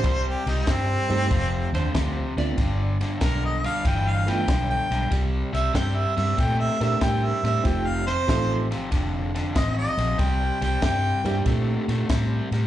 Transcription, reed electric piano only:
X:1
M:4/4
L:1/8
Q:"Swing" 1/4=95
K:Cmix
V:1 name="Reed electric piano"
z3 [A,C_EG] z3 [A,=B,DF] | z4 z [A,=B,DF] z2 | z4 z [CDEGB]3 | [A,C_EFG] z [A,CEFA] z4 z |
z3 [B,CDEG]3 z2 |]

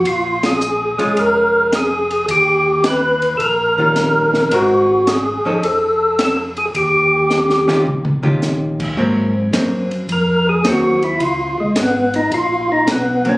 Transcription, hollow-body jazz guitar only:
X:1
M:4/4
L:1/8
Q:"Swing" 1/4=108
K:Ebdor
V:1 name="Hollow-body jazz guitar"
z3 [A,DF]3 z2 | z4 z [E,=G,DF]3 | [A,CGB] z2 [F,DE=A] z4 | z3 [E,DF=G] z [E,DFG]3 |
[G,B,C] z [G,B,C] z3 [G,B,C] z | z6 z [G,B,C] |]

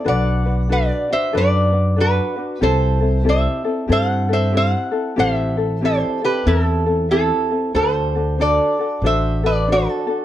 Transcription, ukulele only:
X:1
M:4/4
L:1/8
Q:"Swing" 1/4=94
K:Bphr
V:1 name="Ukulele"
[DFAB] [DFB] [DFAB] [DF] [DFAB] [DFB] [DFAB] [DFB] | [CEGA] [CEA] [CEGA] [CEA] [CEGA] [CEA] [CEGA] [CEA] | [CEGA] [CEA] [CEGA] [CEA] [CEGA] [CEA] [CEGA] [CEA] | [DFAc] [DFA] [DFAc] [DFA] [DFAc] [DFA] [DFAc] [DFA] |]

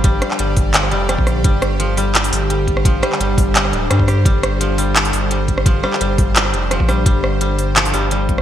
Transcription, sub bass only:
X:1
M:4/4
L:1/16
Q:1/4=171
K:Cdor
V:1 name="Sub bass" clef=bass
G,,,2 z2 G,,,6 F,,,3 B,,,3 | G,,,8- G,,,2 G,,,6- | G,,,2 z2 G,,,6 D,,,2 G,,4 | G,,,8- G,,,2 G,,,6- |
G,,,2 z2 G,,,6 F,,,3 B,,,3 | G,,,8- G,,,2 G,,,6 |]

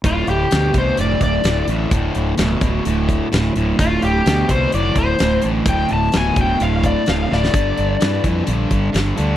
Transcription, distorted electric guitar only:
X:1
M:4/4
L:1/8
Q:1/4=128
K:Dm
V:1 name="Distorted electric guitar" clef=bass
[D,,A,,]2 [D,,=B,,] [D,,B,,] [D,,A,,]2 [D,,A,,] [D,,A,,] | [D,,A,,]2 [D,,=B,,] [D,,B,,] [D,,A,,]2 [D,,A,,] [D,,A,,] | [D,,A,,]2 [D,,=B,,] [D,,B,,] [D,,A,,]2 [D,,A,,] [D,,A,,] | [D,,A,,]2 [D,,=B,,] [D,,B,,] [D,,A,,]2 [D,,A,,] [D,,A,,] |
[G,,D,]2 [G,,E,] [G,,E,] [G,,D,]2 [G,,D,] [G,,D,] |]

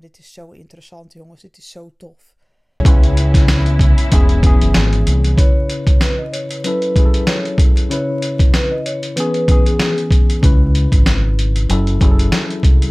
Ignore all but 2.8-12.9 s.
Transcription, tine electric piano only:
X:1
M:4/4
L:1/8
Q:"Swing 16ths" 1/4=95
K:C#m
V:1 name="Tine electric piano"
[C,CEB]3 z [E,B,CG] [E,B,CG]2 z | [C,CEB]3 z [F,CEA] [F,CEGA]2 z | [C,CEB]3 z [E,B,CG] [E,B,CG]2 z | [C,CEB]3 z [F,CEA] [F,CEGA]2 z |]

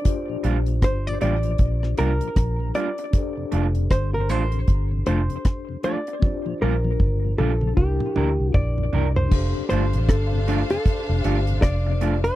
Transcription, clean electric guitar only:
X:1
M:4/4
L:1/8
Q:"Swing 16ths" 1/4=78
K:F
V:1 name="Clean electric guitar"
z [G,DF] z [G,DF] z [G,DF] z [G,DF] | z [A,DF] z [A,DF] z [A,DF] z [A,DF] | z [G,DF] z [G,DF] z [DEB] z [DEB] | z [A,DF] z [A,DF] z [A,DF] z [A,DF] |]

